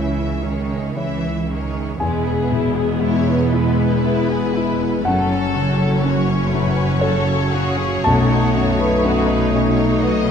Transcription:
Already playing: double bass section C#2, grand piano C#2 G#3 C#5 E5, cello section C#3, viola section E3 E4, alto flute C#4, violin section E5
0.42 cello section D#3, viola section G#3 C#4, violin section C#5
0.95 viola section E3 E4, cello section E3, grand piano G#3 C#5 E5, violin section E5
1.49 cello section D#3, viola section G#3 C#4, violin section C#5
2.00 double bass section E1, grand piano E2 G#5, cello section E2, french horn section G#3, violin section G#3 G#4, viola section B3 E4
2.28 violin section B3
2.52 grand piano B2, violin section E4
2.76 violin section G#4
3.02 grand piano G#3, violin section E4 C#5
3.28 violin section B3
3.53 violin section G#3 B4, grand piano E4
3.80 violin section B3
4.04 violin section E4, grand piano B4
4.30 violin section G#4
4.55 violin section E4, grand piano E4
4.81 violin section B3
5.05 double bass section F#1, cello section F#2, grand piano F#2 F#5, french horn section F#3, viola section F#3 C#4, violin section A3 A4 C#5
5.31 violin section C#4
5.55 grand piano C#3, violin section F#4
5.79 violin section A4
6.03 grand piano C#4, violin section F#4 C#5
6.27 violin section C#4
6.49 violin section A3
6.53 grand piano C#3, violin section B4
6.74 violin section C#4
6.99 french horn section C#3, violin section F#4 A4, grand piano A4 C#5
7.25 violin section A4
7.52 grand piano C#4, violin section F#4 G#4
7.78 violin section C#4
8.03 double bass section B1, grand piano B1 A5, cello section B2, french horn section A3, violin section C#4 F#4, viola section D#4
8.29 violin section D#4
8.55 grand piano F#2, violin section F#4 C#5
8.80 violin section B4
9.04 grand piano C#4, violin section F#4 B4
9.29 violin section D#4
9.52 violin section C#4 C#5, grand piano D#4
9.77 violin section D#4
10.01 violin section F#4 D#5, grand piano B4
10.26 violin section B4

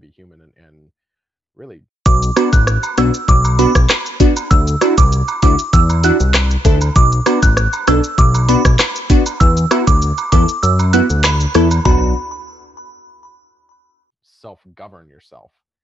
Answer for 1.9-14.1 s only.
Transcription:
2.06 analog synth bass B1, synth bell D6, kick, shaker
2.22 shaker
2.36 synth stab B3 D4 F#4, cross-stick, closed hi-hat, cabasa, high woodblock, shaker
2.53 analog synth bass A1, synth bell F#6, kick, shaker
2.67 cross-stick, shaker
2.83 high woodblock, shaker
2.98 analog synth bass B1, synth stab B3 D4 F#4, synth bell E6, cross-stick, closed hi-hat, cabasa, shaker
3.14 shaker
3.28 analog synth bass B1, synth bell D6, kick, shaker
3.45 high woodblock, shaker
3.59 synth stab B3 D4 F#4, synth bell B5, closed hi-hat, cabasa, shaker
3.75 analog synth bass B1, kick, cross-stick, shaker
3.90 cross-stick, clap, high woodblock, shaker
4.06 shaker
4.20 synth stab B3 D4 F#4, kick, closed hi-hat, cabasa, shaker
4.36 high woodblock, shaker
4.51 analog synth bass D2, synth bell E6, kick, shaker
4.67 shaker
4.81 synth stab D4 E4 F#4, cross-stick, closed hi-hat, cabasa, high woodblock, shaker
4.98 analog synth bass C2, synth bell D6, kick, shaker
5.12 shaker
5.28 high woodblock, shaker
5.42 analog synth bass D2, synth stab D4 E4 F#4, synth bell D6, kick, closed hi-hat, cabasa, shaker
5.59 shaker
5.73 analog synth bass E2, synth bell E6, kick, shaker
5.90 high woodblock, shaker
6.04 synth stab D4 E4 F#4, synth bell F#6, closed hi-hat, cabasa, shaker
6.20 analog synth bass C2, shaker
6.34 cross-stick, clap, high woodblock, shaker
6.51 shaker
6.65 analog synth bass D2, synth stab D4 E4 A4, kick, closed hi-hat, cabasa, shaker
6.81 high woodblock, shaker
6.96 analog synth bass B1, synth bell D6, kick, shaker
7.12 shaker
7.26 synth stab B3 D4 F#4, cross-stick, closed hi-hat, cabasa, high woodblock, shaker
7.42 analog synth bass A1, synth bell F#6, kick, shaker
7.57 cross-stick, shaker
7.73 high woodblock, shaker
7.87 analog synth bass B1, synth stab B3 D4 A4, synth bell E6, cross-stick, closed hi-hat, cabasa, shaker
8.04 shaker
8.18 analog synth bass B1, synth bell D6, kick, shaker
8.34 high woodblock, shaker
8.49 synth stab B3 D4 F#4, synth bell B5, closed hi-hat, cabasa, shaker
8.65 analog synth bass B1, kick, cross-stick, shaker
8.79 cross-stick, clap, high woodblock, shaker
8.96 shaker
9.10 synth stab B3 D4 F#4, kick, closed hi-hat, cabasa, shaker
9.26 high woodblock, shaker
9.40 analog synth bass E2, synth bell E6, kick, shaker
9.57 shaker
9.71 synth stab B3 E4 F#4, cross-stick, closed hi-hat, cabasa, high woodblock, shaker
9.87 analog synth bass D2, synth bell D6, kick, shaker
10.02 shaker
10.18 high woodblock, shaker
10.32 analog synth bass E2, synth stab B3 E4 A4, synth bell D6, kick, closed hi-hat, cabasa, shaker
10.49 shaker
10.63 analog synth bass F#2, synth bell E6, shaker
10.79 high woodblock, shaker
10.93 synth stab B3 E4 F#4, synth bell F#6, closed hi-hat, cabasa, shaker
11.10 analog synth bass D2, shaker
11.24 synth bell B5, cross-stick, clap, high woodblock, shaker
11.40 shaker
11.54 analog synth bass E2, synth stab B3 E4 A4, cross-stick, closed hi-hat, cabasa, shaker
11.71 high woodblock, shaker
11.85 analog synth bass B1, synth stab B3 D4 F#4, synth bell B5, kick, floor tom, high woodblock

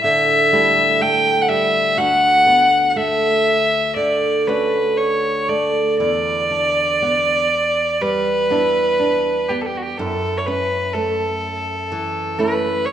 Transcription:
Already playing: nylon-string guitar A2 G3 A3 E4
0.04 nylon-string guitar D3, fiddle E5
0.52 nylon-string guitar G3 A3 E4
1.01 nylon-string guitar A3, fiddle G5
1.42 fiddle F#5
1.49 nylon-string guitar G3, fiddle E5
1.97 nylon-string guitar D2 F#4, fiddle F#5
2.46 nylon-string guitar B3
2.90 fiddle F#5
2.96 nylon-string guitar A3, fiddle E5
3.96 nylon-string guitar D3, fiddle D5
4.47 nylon-string guitar A3 C#4 F#4, fiddle B4
4.97 fiddle C#5
5.49 nylon-string guitar A3, fiddle D5
5.99 nylon-string guitar E2 E4, fiddle D5
6.50 nylon-string guitar D4
7.02 nylon-string guitar B3
8.01 nylon-string guitar G3, fiddle B4
8.50 nylon-string guitar B3 D4 E4
8.99 nylon-string guitar D4
9.49 nylon-string guitar B3, fiddle G4
9.62 fiddle A4
9.66 fiddle G4
9.77 fiddle F#4
9.82 fiddle G4
9.97 nylon-string guitar F#2 E4, fiddle A4
10.38 fiddle C#5
10.47 nylon-string guitar C#4, fiddle B4
10.94 nylon-string guitar A3, fiddle A4
11.92 nylon-string guitar E3
12.38 nylon-string guitar A3 C#4 E4, fiddle B4
12.86 fiddle C#5

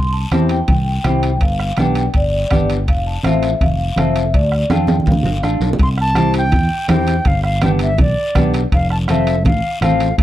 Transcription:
Already playing: fingered electric bass C2, vibraphone C6
0.13 vibraphone A5
0.31 fingered electric bass E2, clean electric guitar C4 E4 G4, vibraphone A5, bombo rim, high conga, high timbale, short guiro
0.49 vibraphone G5, high timbale, short guiro
0.68 fingered electric bass C2, bombo low, high conga, high timbale, long guiro
1.04 fingered electric bass C2, clean electric guitar C4 E4 G4, vibraphone G5, bombo rim, high conga, high timbale, short guiro
1.23 high timbale, short guiro
1.41 fingered electric bass G1, vibraphone F5, bombo low, high timbale, long guiro
1.60 bombo rim
1.77 fingered electric bass B1, clean electric guitar B3 D4 G4, vibraphone G5, bombo rim, high conga, high timbale, short guiro
1.95 high timbale, short guiro
2.14 fingered electric bass G1, vibraphone D5, bombo low, high timbale, long guiro
2.50 fingered electric bass G1, clean electric guitar B3 D4 G4, bombo low, bombo rim, high conga, high timbale, short guiro
2.70 high timbale, short guiro
2.87 fingered electric bass F1, vibraphone F5, bombo low, high timbale, long guiro
3.07 vibraphone A5
3.23 fingered electric bass A1, clean electric guitar C4 F4 A4, vibraphone E5, bombo rim, high conga, high timbale, short guiro
3.43 high timbale, short guiro
3.61 fingered electric bass F1, vibraphone F5, bombo low, high conga, high timbale, long guiro
3.96 fingered electric bass F1, clean electric guitar C4 F4 A4, vibraphone E5, bombo rim, high conga, high timbale, short guiro
4.16 high timbale, short guiro
4.34 fingered electric bass D2, vibraphone D5, bombo low, high timbale, long guiro
4.52 bombo rim
4.70 fingered electric bass F2, clean electric guitar D4 F4 A4, vibraphone G5, bombo rim, high conga, high timbale, short guiro
4.87 high conga, high timbale, short guiro
5.00 high conga
5.06 fingered electric bass D2, vibraphone F5, bombo low, low timbale, long guiro
5.12 high conga
5.23 fingered electric bass G1, low conga, low timbale
5.42 fingered electric bass A1, clean electric guitar D4 F4 A4, bombo rim, short guiro
5.60 fingered electric bass B1, low timbale, short guiro
5.73 low conga
5.79 fingered electric bass C2, bombo low, high timbale, long guiro
5.83 flute C6
5.98 flute A5, bombo rim
6.15 clean electric guitar C4 E4 G4, bombo rim, high conga, high timbale, short guiro
6.34 high timbale, short guiro
6.38 flute G5
6.52 fingered electric bass E2, bombo low, high conga, low conga, high timbale, long guiro
6.88 fingered electric bass E2, clean electric guitar C4 E4 G4, flute G5, bombo rim, high conga, high timbale, low timbale, short guiro
7.07 high timbale, short guiro
7.25 fingered electric bass G1, flute F5, bombo low, low conga, high timbale, long guiro
7.44 flute F5, bombo rim
7.61 clean electric guitar B3 D4 G4, flute G5, bombo rim, high conga, high timbale, short guiro
7.79 flute E5, high timbale, short guiro
7.98 fingered electric bass B1, flute D5, bombo low, high conga, low conga, high timbale, long guiro
8.35 fingered electric bass B1, clean electric guitar B3 D4 G4, bombo low, bombo rim, high conga, low conga, high timbale, short guiro
8.54 high timbale, short guiro
8.72 fingered electric bass F1, flute F5, bombo low, high timbale, long guiro
8.90 flute A5, bombo rim
9.08 clean electric guitar C4 F4 A4, flute E5, bombo rim, high conga, high timbale, short guiro
9.27 high timbale, short guiro
9.45 fingered electric bass A1, flute F5, bombo low, high conga, low conga, high timbale, long guiro
9.81 fingered electric bass A1, clean electric guitar C4 F4 A4, flute F5, bombo rim, high conga, high timbale, short guiro
10.00 high timbale, short guiro
10.18 fingered electric bass D2, bombo low, high timbale, long guiro

